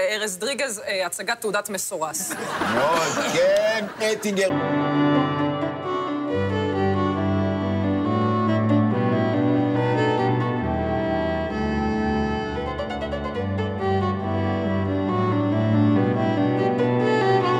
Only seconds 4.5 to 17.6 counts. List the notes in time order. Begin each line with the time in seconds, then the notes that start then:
Already playing: D3 D4
4.50 D5
4.59 B3
4.70 D4
4.81 B3
4.93 D4
5.15 C4
5.39 D4
5.62 E4
5.84 F#4
6.07 D4
6.30 G2 D4 B4 D5
6.53 A4 D5
6.74 G2 G4 D5
6.96 F#4 D5
7.19 G2 E4 D5
7.40 D5
7.62 G2 B3 D5
7.83 D4 D5
8.05 A2 A3 F#4 D5
8.27 D5
8.48 A2 E4 D5
8.69 D4 D5
8.91 B2 G3 B3 G5
9.12 E4 G5
9.33 B2 B3 D4 G5
9.54 G5
9.75 B2 D#4 B4 A5
9.97 A4 A5
10.19 B2 B3 G4 A5
10.41 F#4 A5
10.62 E2 G3 E4 G5
10.84 G5
11.07 E2 G5
11.30 G5
11.53 D2 A3 A4 G5
11.78 G5
12.00 D2 G5
12.23 G5
12.45 D2 F#5
12.56 B4
12.67 C5 F#5
12.79 D5
12.90 D2 F#5
13.01 E5
13.12 D5 F#5
13.24 C5
13.35 G2 B4 D5
13.58 A4 D5
13.80 G2 G4 D5
14.02 F#4 D5
14.23 G2 B3 E4 D5
14.45 D5
14.66 G2 G3 D5
14.88 D4 D5
15.09 A2 F#3 F#4 D5
15.31 D4 D5
15.52 A2 A3 E4 D5
15.74 D4 D5
15.95 B2 G3 B3 G5
16.17 E4 G5
16.37 B2 B3 D4 G5
16.58 G4 G5
16.79 B2 B4 A5
17.01 A4 A5
17.21 B2 B3 G4 A5
17.43 F#4 A5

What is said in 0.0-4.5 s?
אה, ארז דריגז, אה, הצגת תעודת מסורס. מאוד, כן. אטינגר,